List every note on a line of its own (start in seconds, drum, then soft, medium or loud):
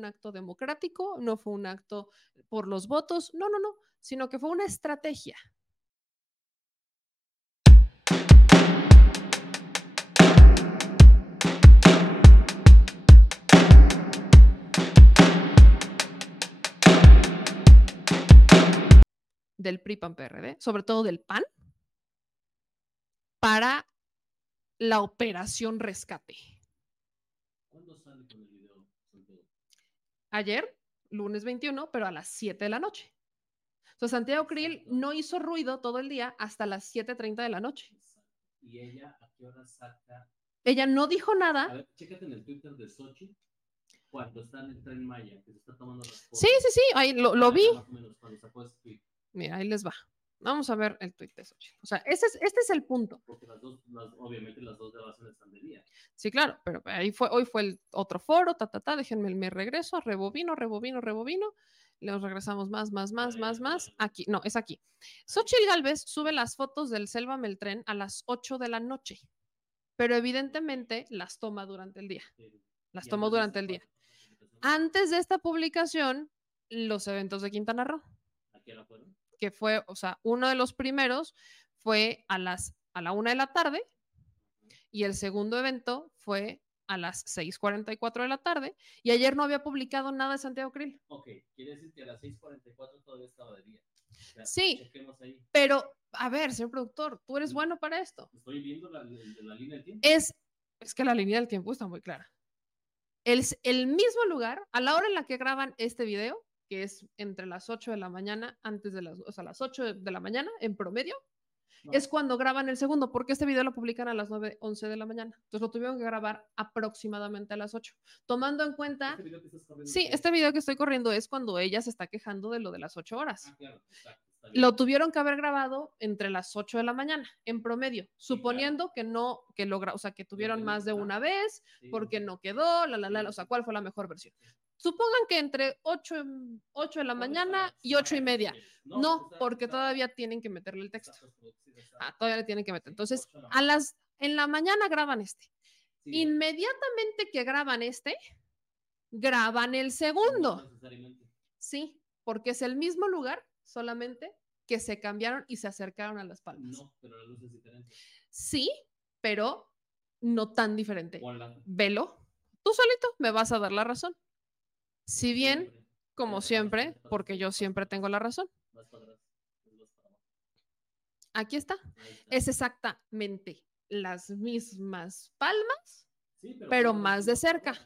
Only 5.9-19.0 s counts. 7.66 kick loud
7.66 closed hi-hat medium
8.07 snare soft
8.07 closed hi-hat medium
8.29 kick medium
8.29 closed hi-hat soft
8.49 finger snap medium
8.49 snare loud
8.49 closed hi-hat medium
8.91 kick medium
8.91 closed hi-hat medium
9.15 closed hi-hat soft
9.33 closed hi-hat medium
9.54 closed hi-hat soft
9.75 closed hi-hat medium
9.98 closed hi-hat soft
10.16 finger snap medium
10.16 snare loud
10.16 closed hi-hat medium
10.38 kick medium
10.38 closed hi-hat soft
10.57 closed hi-hat medium
10.80 closed hi-hat soft
11.00 kick loud
11.00 closed hi-hat medium
11.41 snare soft
11.41 closed hi-hat medium
11.63 kick medium
11.63 closed hi-hat soft
11.83 finger snap medium
11.83 snare medium
11.83 closed hi-hat medium
12.24 kick medium
12.24 closed hi-hat medium
12.49 closed hi-hat soft
12.66 kick medium
12.66 closed hi-hat medium
12.88 closed hi-hat soft
13.09 kick medium
13.09 closed hi-hat medium
13.31 closed hi-hat soft
13.49 finger snap medium
13.49 snare loud
13.49 closed hi-hat medium
13.71 kick loud
13.71 closed hi-hat soft
13.90 closed hi-hat medium
14.13 closed hi-hat soft
14.33 kick loud
14.33 closed hi-hat medium
14.74 snare soft
14.74 closed hi-hat medium
14.96 kick medium
14.96 closed hi-hat soft
15.16 finger snap medium
15.16 snare medium
15.16 closed hi-hat medium
15.58 kick medium
15.58 closed hi-hat medium
15.81 closed hi-hat soft
16.00 closed hi-hat medium
16.21 closed hi-hat soft
16.42 closed hi-hat medium
16.64 closed hi-hat soft
16.82 finger snap medium
16.82 snare loud
16.82 closed hi-hat medium
17.04 kick medium
17.04 closed hi-hat soft
17.24 closed hi-hat medium
17.47 closed hi-hat medium
17.67 kick loud
17.67 closed hi-hat medium
17.88 closed hi-hat soft
18.07 snare soft
18.07 closed hi-hat medium
18.29 kick medium
18.29 closed hi-hat soft
18.49 finger snap medium
18.49 snare loud
18.49 closed hi-hat medium
18.73 closed hi-hat soft
18.91 kick medium
18.91 closed hi-hat medium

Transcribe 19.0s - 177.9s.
del PRI PAN PRD, sobre todo del PAN, para la operación rescate. ¿Cuándo sale con el video, Santiago? Ayer, lunes 21, pero a las 7 de la noche. O sea, Santiago Krill no hizo ruido todo el día hasta las 7.30 de la noche. ¿Y ella a qué hora saca? Ella no dijo A nada. ver, chécate en el Twitter de Sochi cuando está en el tren Maya, que se está tomando las fotos. Sí, sí, sí, ahí lo, lo Ah, vi. Más o menos, cuando sacó ese tweet. Mira, ahí les va. Vamos a ver el tweet de Xochitl. O sea, ese es, este es el punto. Porque las dos, las- obviamente las dos grabaciones están de día. Sí, claro, pero ahí fue, hoy fue el otro foro, ta, ta, ta, déjenme, me regreso, rebobino, rebobino, rebobino, nos regresamos más, más, más, más, más, aquí, no, es aquí. Xochitl Galvez sube las fotos del Selva Meltren a las 8 de la noche, pero evidentemente las toma durante el día, las tomó durante el día. Antes de esta publicación, los eventos de Quintana Roo, que fue, o sea, uno de los primeros fue a las, a la una de la tarde, y el segundo evento fue a las 6:44 de la tarde y ayer no había publicado nada de Santiago Krill. Ok, quiere decir que a las 6:44 todavía estaba de día. Sí. Ahí. Pero, a ver, señor productor, tú eres bueno para esto. Estoy viendo la, la- la línea del tiempo. Es, es que la línea del tiempo está muy clara. El, el mismo lugar, a la hora en la que graban este video, que es entre las 8 de la mañana, antes de las, o sea, las 8 de la mañana en promedio, No. es cuando graban el segundo, porque este video lo publican a las 9, 11 de la mañana. Entonces lo tuvieron que grabar aproximadamente a las 8. Tomando en cuenta, Este video que estás corriendo sí, este video que estoy corriendo es cuando ella se está quejando de lo de las 8 horas. Ah, claro, está. Lo tuvieron que haber grabado entre las 8 de la mañana, en promedio, suponiendo que no, que logra, o sea, que tuvieron más de una vez, Sí. porque no quedó, la, la, la, o sea, cuál fue la mejor versión. Supongan que entre 8, en- 8 de la mañana y 8 y media. No, está- porque todavía tienen que meterle el texto. está- Ah, todavía le tienen que meter. Entonces, 8 de la a las, en la mañana graban este. Inmediatamente que graban este, graban el segundo. Sí, porque es el mismo lugar, solamente que se cambiaron y se acercaron a las palmas. No, pero la luz es diferente. Sí, pero no tan diferente. Velo, tú solito me vas a dar la razón. Si bien, como siempre, porque yo siempre tengo la razón. Aquí está. Es exactamente las mismas palmas, Sí, pero más de cerca.